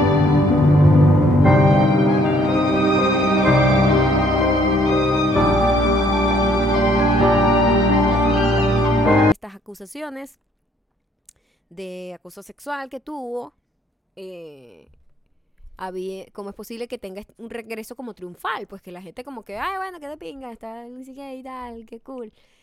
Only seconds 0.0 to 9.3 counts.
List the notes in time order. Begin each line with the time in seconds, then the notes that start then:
Already playing: G1 G2 D3 G3 D4 B4 D5 D6
0.00 B3
0.05 G2
0.11 G2
0.19 G2
0.26 G2 D3
0.34 G2
0.41 G2
0.48 G1 G2 F3 B3
0.55 G2
0.62 G2
0.69 G2
0.74 G2 D3
0.84 G2
0.92 G2 B3
1.00 G2
1.07 G2
1.15 G2
1.21 G2 D3
1.30 G2
1.44 C2 C3 G3 D#4 G4 C5 G5
1.71 G2
1.96 G3
2.09 G#5
2.18 G5
2.23 D#4
2.27 F5
2.37 G5
2.47 G3 D#4 C5 D#6
2.74 G4
2.99 C5
3.22 D#4
3.43 C2 G3 D#4 C5 G5 D6
3.69 G2
3.91 G3 C6
4.17 D#4
4.41 C5
4.65 G4
4.87 C5 D#6
5.13 D#4
5.35 A#1 A#2 G3 D4 G4 D5 G5 D6
5.60 A#2
5.85 G3
6.08 D4
6.31 D5
6.54 G4
6.74 D5 C6
6.99 D4 G#5
7.20 A#1 G3 D4 D5 G5 A#5
7.45 A#2
7.68 G3
7.89 D4
7.97 C6
8.12 D5 D6
8.25 D#6
8.35 G4 G6
8.43 F6
8.51 G6
8.58 D5 F6
8.67 D#6
8.76 D6
8.81 D4
8.87 C6
8.96 A#5
9.05 G#1 G#2 D#3 C4 D#4 G#4 C5 D#5 G#5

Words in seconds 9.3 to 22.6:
estas acusaciones de acoso sexual que tuvo, eh, había, cómo es posible que tenga un regreso como triunfal, pues que la gente como que, ay, bueno, qué de pinga, está Luis y tal, qué cool.